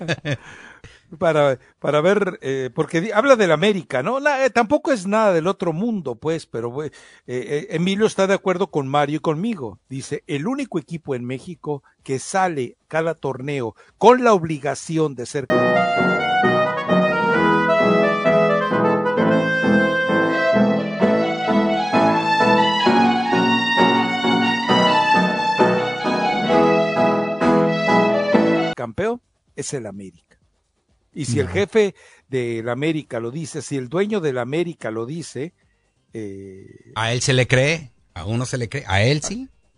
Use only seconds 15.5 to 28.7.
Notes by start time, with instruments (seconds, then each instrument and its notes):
Already playing: bandoneon D#5
15.51 grand piano B1 B2 D#3 F#3 B3 F#4, double bass B1
15.76 bandoneon F5
15.97 grand piano F#1 F#2 D#3 F#3 B3 F#4, double bass F#1
16.19 bandoneon F#5
16.42 double bass B1, grand piano B1 B2 D#3 F#3 B3 F#4, bandoneon D#5
16.65 bandoneon B4
16.77 bandoneon C#5
16.87 double bass F#1, grand piano F#1 F#2 D#3 F#3 B3 F#4, bandoneon D#5
17.00 bandoneon D#5
17.10 double bass D2, bandoneon A#4
17.18 grand piano C#2
17.23 grand piano D2
17.28 grand piano D#2
17.33 double bass E2, grand piano E2 E3 G#3 B3 G#4, bandoneon B4
17.69 bandoneon E5
17.79 double bass B1, grand piano B1 B2 E3 G#3 B3 G#4
18.03 bandoneon D5
18.24 double bass E2, grand piano E2 E3 G#3 B3 G#4, bandoneon E5
18.49 bandoneon D5
18.60 bandoneon C5
18.70 grand piano B1 B2 E3 G#3 B3 G#4, double bass B1, bandoneon B4
18.84 bandoneon A4
19.05 bandoneon B4
19.16 double bass A1, grand piano A1 A2 E3 A3 C4 A4, bandoneon C5
19.21 bandoneon B4
19.30 bandoneon C5
19.62 double bass E1, grand piano E1 E2 E3 A3 C4 A4
20.07 double bass A1, grand piano A1 A2 E3 A3 C4 A4
20.31 violin section E5
20.54 double bass E1, grand piano E1 E2 E3 A3 C4 A4
20.78 violin section D5
20.99 double bass A1, grand piano A1 A2 E3 A3 B3 A4, bandoneon B3 E4 A4, violin section E5
21.22 violin section F#5
21.45 double bass E1, grand piano E1 E2 E3 A3 B3 A4, bandoneon B3 E4 A4, violin section E5
21.69 violin section F#5
21.80 violin section G#5
21.93 double bass A1, grand piano A1 A2 E3 A3 B3 A4, bandoneon B3 E4 A4
22.12 violin section A5
22.39 double bass E1, grand piano E1 E2 E3 A3 B3 A4, bandoneon B3 E4 A4
22.60 violin section B5
22.81 violin section G#5
22.85 double bass A#1, grand piano A#1 A#2 C#3 F#3 A#3 F#4, bandoneon C#4 F#4 A#4
23.05 violin section F#5
23.17 violin section G#5
23.27 violin section A#5
23.31 double bass A#1, grand piano A#1 A#2 C#3 F#3 A#3 F#4, bandoneon C#4 F#4 A#4
23.77 double bass A#1, grand piano A#1 A#2 C#3 F#3 A#3 F#4, bandoneon C#4 F#4 A#4
23.97 violin section F#5
24.23 double bass A#1, grand piano A#1 A#2 C#3 F#3 A#3 F#4, bandoneon C#4 F#4 A#4
24.44 violin section A#5
24.65 double bass B1, bandoneon B3 D#4 A4, violin section B5
24.69 grand piano B1 B2 D#3 A3 B3 F#4
24.88 violin section A5
25.14 double bass F#1, grand piano F#1 F#2 D#3 A3 B3 F#4, bandoneon B3 D#4 A4
25.35 violin section A5
25.58 double bass B1, grand piano B1 B2 D#3 A3 B3 F#4, bandoneon B3 D#4 A4
25.79 violin section F#5
26.01 grand piano F#1 F#2 D#3 A3 B3 F#4, bandoneon B3 D#4 A4, violin section G#5
26.05 double bass F#1
26.25 double bass D2, violin section F#5
26.32 grand piano C#2
26.38 grand piano D2
26.44 grand piano D#2, violin section E5
26.49 double bass E2, grand piano E2 E3 G#3 B3 G#4, bandoneon B3 E4 G#4
26.95 double bass B1, grand piano B1 B2 E3 G#3 B3 G#4, bandoneon B3 E4 G#4
27.40 double bass E2, grand piano E2 E3 G#3 B3 G#4, bandoneon B3 E4 G#4
27.65 violin section E5
27.86 double bass B1, grand piano B1 B2 E3 G#3 B3 G#4, bandoneon B3 E4 G#4
28.12 violin section D5
28.33 double bass A1, grand piano A1 A2 E3 A3 B3 A4, bandoneon B3 E4 A4, violin section E5
28.58 violin section F#5